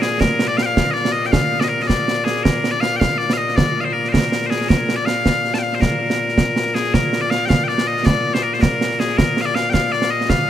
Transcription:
0.00 10.49 A#2 medium
0.00 0.20 G#4 loud
0.00 snare medium
0.11 snare soft
0.20 0.48 A#4 loud
0.20 concert bass drum medium
0.20 snare loud
0.39 snare medium
0.48 0.57 D5 loud
0.57 0.62 F5 loud
0.57 snare medium
0.62 0.75 F5 loud
0.62 0.66 G5 medium
0.75 0.91 F5 loud
0.75 concert bass drum medium
0.75 snare medium
0.91 1.12 D5 loud
0.91 0.94 D#5 medium
0.96 snare soft
1.05 snare medium
1.12 1.26 D#5 loud
1.24 1.32 G5 medium
1.24 snare soft
1.32 1.60 F5 loud
1.32 concert bass drum medium
1.32 snare loud
1.60 1.64 D5 loud
1.60 1.69 D#5 medium
1.60 snare medium
1.69 1.82 A#4 medium
1.80 1.87 D#5 medium
1.80 snare soft
1.87 2.25 D5 medium
1.87 concert bass drum medium
1.87 snare medium
2.08 snare medium
2.25 2.44 G#4 medium
2.25 snare medium
2.36 snare soft
2.44 2.71 A#4 medium
2.44 concert bass drum medium
2.44 snare loud
2.64 snare medium
2.71 2.81 D5 medium
2.81 2.96 F5 loud
2.81 snare medium
2.96 3.18 F5 loud
2.96 3.00 G5 loud
3.01 concert bass drum medium
3.01 snare loud
3.18 3.33 D5 medium
3.18 snare soft
3.30 3.37 F5 loud
3.30 snare medium
3.37 3.56 D#5 loud
3.49 snare soft
3.56 3.81 D5 medium
3.56 concert bass drum medium
3.56 snare loud
3.81 3.88 C5 medium
3.81 3.85 F5 medium
3.88 3.93 C5 medium
3.93 4.09 A#4 medium
4.05 snare soft
4.09 4.47 A#4 medium
4.09 4.13 C5 medium
4.14 concert bass drum medium
4.14 snare medium
4.32 snare medium
4.42 snare soft
4.47 4.69 G#4 medium
4.47 4.50 C5 medium
4.51 snare medium
4.61 snare soft
4.69 4.96 A#4 medium
4.69 concert bass drum medium
4.69 snare loud
4.89 snare medium
4.96 5.06 D5 medium
5.06 5.54 F5 loud
5.06 snare medium
5.26 concert bass drum soft
5.26 snare medium
5.45 snare soft
5.54 5.58 A5 medium
5.54 snare medium
5.58 5.63 G5 medium
5.63 5.75 F5 medium
5.73 5.81 C5 medium
5.73 snare soft
5.81 6.74 A#4 medium
5.81 concert bass drum medium
5.81 snare medium
6.10 snare medium
6.29 snare soft
6.38 concert bass drum soft
6.38 snare medium
6.56 snare medium
6.66 snare soft
6.74 6.94 G#4 loud
6.74 snare medium
6.85 snare soft
6.94 7.21 A#4 loud
6.94 concert bass drum medium
6.94 snare medium
7.13 snare medium
7.21 7.30 D5 loud
7.30 7.45 F5 loud
7.30 snare medium
7.45 7.64 F5 loud
7.45 7.49 G5 loud
7.50 concert bass drum soft
7.50 snare medium
7.64 7.68 G5 medium
7.68 7.88 D5 medium
7.68 snare soft
7.78 snare medium
7.88 8.06 D#5 loud
7.97 snare soft
8.06 8.34 D5 loud
8.06 concert bass drum medium
8.06 snare loud
8.34 8.43 C5 loud
8.34 snare medium
8.43 8.54 A#4 medium
8.53 8.61 C5 medium
8.53 snare soft
8.61 8.99 A#4 medium
8.61 concert bass drum medium
8.61 snare medium
8.81 snare medium
8.91 snare soft
8.99 9.17 G#4 medium
8.99 snare medium
9.09 snare soft
9.17 9.41 A#4 loud
9.17 concert bass drum medium
9.17 snare loud
9.37 snare medium
9.41 9.45 F5 loud
9.45 9.55 D5 loud
9.55 9.70 F5 loud
9.55 snare medium
9.70 9.92 F5 loud
9.70 9.73 G5 loud
9.74 concert bass drum soft
9.74 snare medium
9.92 10.11 D5 loud
9.92 snare soft
10.02 snare medium
10.11 10.30 D#5 medium
10.21 snare soft
10.30 10.49 F5 loud
10.30 concert bass drum medium
10.30 snare medium

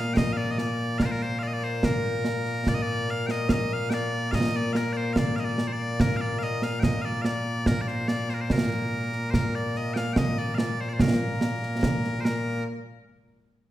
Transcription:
0.00 12.64 A#2 medium
0.00 12.64 A#3 medium
0.00 0.14 F5 loud
0.14 0.33 D#5 loud
0.14 0.17 G5 loud
0.14 concert bass drum medium
0.14 snare medium
0.33 0.37 F5 medium
0.37 0.51 D5 medium
0.51 0.59 D#5 medium
0.58 0.98 D5 medium
0.58 snare medium
0.98 1.05 A#4 loud
0.98 1.02 F5 loud
0.98 concert bass drum soft
0.98 snare medium
1.05 1.11 C5 medium
1.11 1.22 A#4 loud
1.21 1.39 C5 loud
1.21 snare soft
1.39 1.43 F5 medium
1.43 1.48 D5 medium
1.48 1.53 D#5 medium
1.53 1.64 D5 medium
1.63 1.85 C5 loud
1.63 snare soft
1.83 2.68 A#4 medium
1.83 concert bass drum medium
1.83 snare medium
2.25 snare medium
2.45 snare soft
2.67 2.75 D5 loud
2.67 concert bass drum soft
2.67 snare medium
2.75 2.82 D#5 medium
2.82 3.10 D5 loud
3.08 3.27 F5 medium
3.08 snare soft
3.27 3.31 G5 medium
3.27 snare medium
3.31 3.49 D#5 medium
3.49 3.73 D#5 medium
3.49 3.53 F5 medium
3.49 concert bass drum medium
3.49 snare medium
3.73 3.90 F5 loud
3.90 4.31 D5 loud
3.90 3.94 G5 loud
3.90 snare medium
4.31 4.56 D#5 loud
4.31 4.35 F5 loud
4.31 concert bass drum soft
4.31 snare medium
4.54 4.73 D5 loud
4.54 snare soft
4.73 4.93 A#4 medium
4.73 4.76 F5 medium
4.73 snare medium
4.93 4.97 D5 medium
4.97 5.13 C5 medium
5.13 5.18 F5 medium
5.13 concert bass drum medium
5.13 snare medium
5.18 5.36 D5 medium
5.36 5.45 D#5 medium
5.36 5.40 F5 medium
5.36 snare soft
5.45 5.67 D5 loud
5.58 snare medium
5.67 5.73 C5 medium
5.73 6.01 D5 medium
6.00 6.17 A#4 loud
6.00 concert bass drum medium
6.00 snare medium
6.17 6.21 F5 medium
6.21 6.39 D5 medium
6.39 6.43 F5 loud
6.39 snare soft
6.43 6.63 D#5 loud
6.62 6.80 F5 medium
6.62 snare medium
6.80 7.02 D#5 medium
6.80 6.84 G5 medium
6.80 concert bass drum medium
6.80 snare medium
7.02 7.22 D5 medium
7.02 7.05 F5 medium
7.22 7.67 D5 medium
7.22 7.25 F5 medium
7.22 snare medium
7.66 7.81 A#4 loud
7.66 concert bass drum medium
7.66 snare medium
7.81 7.88 D5 medium
7.88 8.08 C5 medium
7.88 snare soft
8.08 8.30 D5 medium
8.08 snare medium
8.29 8.34 C5 medium
8.29 snare soft
8.34 8.41 A#4 medium
8.41 8.52 C5 medium
8.50 9.30 A#4 medium
8.50 concert bass drum medium
8.50 snare medium
8.71 snare soft
9.13 snare soft
9.30 9.55 A#4 medium
9.30 9.34 C5 medium
9.30 concert bass drum medium
9.30 snare medium
9.55 9.77 D5 medium
9.75 9.94 D#5 medium
9.75 snare soft
9.94 10.13 F5 medium
9.94 9.97 G5 medium
9.94 snare medium
10.13 10.18 G5 loud
10.13 concert bass drum medium
10.13 snare loud
10.18 10.38 D#5 loud
10.38 10.55 D5 medium
10.55 10.81 D5 medium
10.55 10.58 F5 medium
10.55 snare medium
10.81 10.89 C5 medium
10.89 10.93 D5 medium
10.93 11.01 C5 medium
10.99 12.21 A#4 medium
10.99 concert bass drum medium
10.99 snare loud
11.41 snare medium
11.63 snare soft
11.83 concert bass drum medium
11.83 snare loud
12.04 snare soft
12.21 12.25 C5 medium
12.25 12.64 A#4 medium
12.25 snare medium

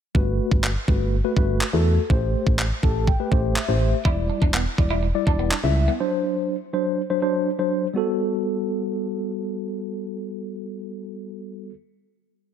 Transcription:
0.15 0.40 G1 loud
0.15 0.69 A3 medium
0.15 0.69 F#4 medium
0.15 0.69 B4 medium
0.15 kick loud
0.51 0.77 G1 medium
0.51 kick medium
0.64 clap loud
0.88 1.22 G1 medium
0.88 1.15 A3 medium
0.88 1.15 F#4 medium
0.88 1.15 B4 medium
0.88 kick loud
1.24 1.34 A3 medium
1.24 1.34 F#4 medium
1.24 1.34 B4 medium
1.37 1.62 G1 loud
1.37 1.64 A3 medium
1.37 1.64 F#4 medium
1.37 1.64 B4 medium
1.37 kick medium
1.61 clap loud
1.73 1.98 E2 medium
1.73 2.01 A3 medium
1.73 2.01 F#4 medium
1.73 2.01 A4 medium
2.10 2.35 A1 loud
2.10 2.64 A3 medium
2.10 2.64 G4 medium
2.10 2.65 C5 medium
2.10 kick loud
2.47 2.72 A1 medium
2.47 kick medium
2.59 clap loud
2.83 3.17 A1 medium
2.83 3.10 A3 medium
2.83 3.10 G4 medium
2.83 3.10 A4 medium
2.83 3.06 A5 medium
2.83 kick loud
3.07 3.53 G5 medium
3.07 kick medium
3.19 3.29 A3 medium
3.19 3.29 G4 medium
3.19 3.29 B4 medium
3.32 3.57 A1 loud
3.32 3.59 A3 medium
3.32 3.59 G4 medium
3.32 kick loud
3.56 4.02 E5 medium
3.56 clap loud
3.68 3.94 A1 medium
3.68 3.96 A3 medium
3.68 3.96 G4 medium
3.68 3.96 C5 medium
4.05 4.30 E1 loud
4.05 4.59 G3 medium
4.05 4.60 E4 medium
4.05 4.14 E4 medium
4.05 4.60 D5 medium
4.05 kick loud
4.30 muted clean electric guitar stroke soft
4.42 4.67 E1 medium
4.42 4.50 D4 medium
4.42 kick medium
4.54 4.62 B3 medium
4.54 clap loud
4.78 5.12 E1 medium
4.78 5.05 G3 medium
4.78 5.06 E4 medium
4.78 5.06 D5 medium
4.78 muted clean electric guitar stroke soft
4.78 kick medium
4.90 4.99 E4 medium
5.03 muted clean electric guitar stroke soft
5.15 5.24 G3 medium
5.15 5.24 E4 medium
5.15 5.24 D5 medium
5.27 5.52 E1 loud
5.27 5.54 G3 medium
5.27 5.36 D4 medium
5.27 5.54 E4 medium
5.27 5.54 D5 medium
5.27 kick medium
5.39 5.48 B3 medium
5.51 5.60 D4 medium
5.51 clap loud
5.63 5.89 C#2 medium
5.63 5.91 G3 medium
5.63 5.91 E4 medium
5.63 5.91 E5 medium
5.76 muted clean electric guitar stroke soft
5.88 5.96 B3 medium
6.00 6.55 F#3 medium
6.00 6.55 D4 medium
6.00 6.55 C5 medium
6.73 7.01 F#3 medium
6.73 7.01 D4 medium
6.73 7.01 C5 medium
7.10 7.19 F#3 medium
7.10 7.19 D4 medium
7.10 7.19 C5 medium
7.22 7.49 F#3 medium
7.22 7.49 D4 medium
7.22 7.50 C5 medium
7.59 7.86 F#3 medium
7.59 7.86 D4 medium
7.59 7.86 C5 medium
7.93 11.69 G3 medium
7.93 11.70 B3 medium
7.93 11.72 F#4 medium
7.93 11.73 A4 medium

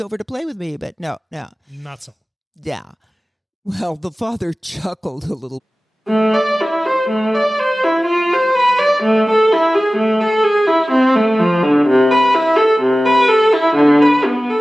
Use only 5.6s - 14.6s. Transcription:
6.07 6.34 A3 medium
6.34 6.60 D5 medium
6.61 6.85 E4 soft
6.85 7.10 C5 soft
7.09 7.33 A3 medium
7.35 7.59 D5 medium
7.59 7.83 C5 medium
7.84 8.07 E4 medium
8.05 8.30 F4 medium
8.33 8.56 C5 medium
8.55 8.79 B4 medium
8.78 9.03 D5 medium
9.03 9.26 A3 medium
9.30 9.52 A4 medium
9.52 9.75 E4 medium
9.75 9.98 G#4 medium
9.96 10.20 A3 medium
10.21 10.45 A4 medium
10.44 10.68 G#4 medium
10.67 10.91 E4 medium
10.91 11.14 C4 medium
11.16 11.39 A3 medium
11.39 11.63 F3 medium
11.62 11.87 D3 medium
11.87 12.10 C3 loud
12.11 12.35 B4 medium
12.34 12.58 E4 medium
12.56 12.81 A4 medium
12.80 13.04 C3 medium
13.05 13.29 B4 medium
13.28 13.53 A4 medium
13.53 13.77 E4 medium
13.76 14.00 D3 medium
14.02 14.26 B4 medium
14.25 14.50 B3 medium
14.50 14.60 A4 medium

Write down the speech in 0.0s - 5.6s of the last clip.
over to play with me. But no, no. Not so. Yeah. Well, the father chuckled a little